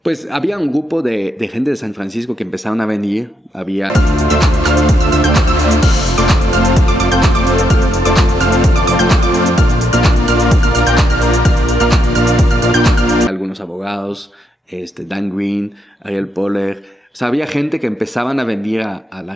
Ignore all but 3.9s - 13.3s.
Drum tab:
CC |----------------|x---------------|----------------|----------------|
RD |x---x---x---x---|x---x---x---x---|x---x---x---x---|x---x---x---x---|
HH |xxoxxxoxxxoxxxox|xxoxxxoxxxoxxxox|xxoxxxoxxxoxxxox|xxoxxxoxxxoxxxox|
SH |xx-xxx-xxx-xxx-x|xx-xxx-xxx-xxx-x|xx-xxx-xxx-xxx-x|xx-xxx-xxx-xxx-x|
CP |----x-x-----x---|----x-------x---|----x-------x---|----x-------x---|
BD |o---o---o---o---|o---o---o---o---|o---o---o---o---|o---o---o---o---|

CC |----------------|
RD |x---x---x---x---|
HH |xxoxxxoxxxoxxxox|
SH |xx-xxx-xxx-xxx-x|
CP |----x-------x---|
BD |o---o---o---o---|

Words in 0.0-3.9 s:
Pues había un grupo de, de, gente de San Francisco que empezaron a venir, había